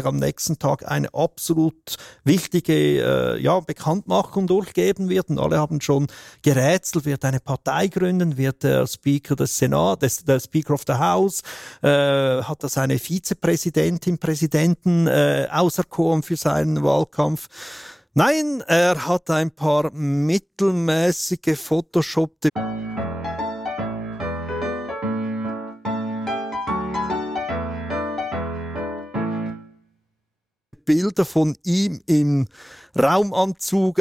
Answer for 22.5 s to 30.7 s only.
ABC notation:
X:1
M:4/4
L:1/8
Q:"Swing" 1/4=146
K:A
V:1 name="Grand piano"
[cf]2 [ce] [eg] [ea] [df] [ce]2 | [Bd] [GB] [Bd] [Ac]4 z | [ea]2 [e=g] [gb] [ac'] [^gb] [fa] [df] | [Be]2 [Bd] [df] [Be]2 [Bd]2 |
[A,,E,CEAc] z6 z |]
V:2 name="Grand piano"
[A,,,A,,]2 [E,,,E,,]2 [A,CE]2 [A,,,A,,]2 | [E,,G,]2 [G,B,=F]2 [A,,C]2 [A,CE]2 | [A,,C]2 [A,C=G]2 [D,,F,]2 [A,DF]2 | [E,,A,]2 [A,DE]2 [E,,G,]2 [G,DE]2 |
z8 |]